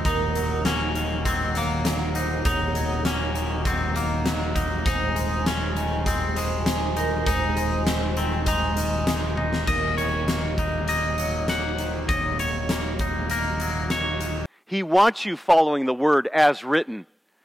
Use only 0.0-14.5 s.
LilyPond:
<<
  \new Staff \with { instrumentName = "Vibraphone" } { \time 4/4 \key ees \dorian \tempo 4 = 100 bes'4 r8 ees''4 des''4 c''8 | des''8 des''4 r8 ees''4 ees''4 | c''4 r8 ees''4 c''4 bes'8 | c''8 c''4 r8 ees''4 ees''4 |
bes'4 r8 ees''4 des''4 c''8 | des''8 des''4 r8 ees''4 ees''4 | }
  \new Staff \with { instrumentName = "Brass ensemble" } { \time 4/4 \key ees \dorian << { ges''1~ | ges''1 | aes''1~ | aes''1 |
ees''1 | f''1 | } \\ { <des bes' ees''>1~ | <des bes' ees''>1 | <ees' aes' c''>1~ | <ees' aes' c''>1 |
<des' ges' bes'>1~ | <des' ges' bes'>1 | } >> }
  \new Staff \with { instrumentName = "Clean electric guitar" } { \time 4/4 \key ees \dorian ees'4 des'4 c'8 bes4. | ees'4 des'4 c'8 bes4. | ees'4 des'4 c'8 aes4 r8 | ees'4 r8 c'8 ees'4. r8 |
ees''8 des''4 r8 ees''4 ges''8. r16 | ees''8 des''4 r8 bes'4 des''8. r16 | }
  \new Staff \with { instrumentName = "Clean electric guitar" } { \clef bass \time 4/4 \key ees \dorian ees,8 ges8 bes8 ees8 ges8 ees8 ges8 ees'8 | ees,8 ges8 bes8 ees8 ges8 ees8 ges8 ees'8 | aes,8 aes4 ees8 aes8 ees8 aes8 ees'8 | aes,8 aes8 c'8 ees8 aes8 ees8 aes8 ees'8 |
ees,8 ees8 bes8 ees'8 bes8 ges8 bes8 ees8 | ees,8 ees8 bes8 ees'8 bes8 ges8 bes8 ees8 | }
  \new Staff \with { instrumentName = "Fingered electric bass" } { \clef bass \time 4/4 \key ees \dorian ees,,1 | ees,,1 | ees,,1 | ees,,1 |
ees,,1 | ees,,1 | }
  \new DrumStaff \with { instrumentName = "Drums" } \drummode { \time 4/4 <hh bd>8 hh8 <hh sn>8 hh8 <hh bd>8 hh8 <hh sn>8 hh8 | <hh bd>8 hh8 <hh sn>8 hh8 <hh bd>8 hh8 <hh sn>8 <hh bd>8 | <hh bd>8 hh8 <hh sn>8 hh8 <hh bd>8 hh8 <hh sn>8 hh8 | <hh bd>8 hh8 <hh sn>8 hh8 <hh bd>8 hh8 <hh sn>8 tommh16 sn16 |
<cymc bd>8 hh8 <hh sn>8 <hh bd>8 hh8 hh8 <hh sn>8 hh8 | <hh bd>8 hh8 <hh sn>8 <hh bd>8 hh8 hh8 <hh sn>8 hh8 | }
>>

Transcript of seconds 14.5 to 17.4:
He wants you following the word as written.